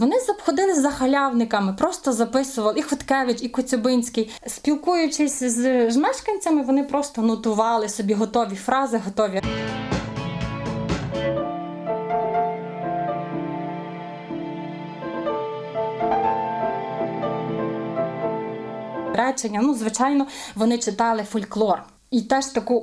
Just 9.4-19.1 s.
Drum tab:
CC |x---------------|----------------|----------------|----------------|
HH |--x-x-x-x-x-x-x-|----------------|----------------|----------------|
SD |-o--o-------o---|----------------|----------------|----------------|
FT |------o---o--o--|----------------|----------------|----------------|
BD |o---o---o---o---|----------------|----------------|----------------|

CC |----------------|
HH |----------------|
SD |----------------|
FT |----------------|
BD |----------------|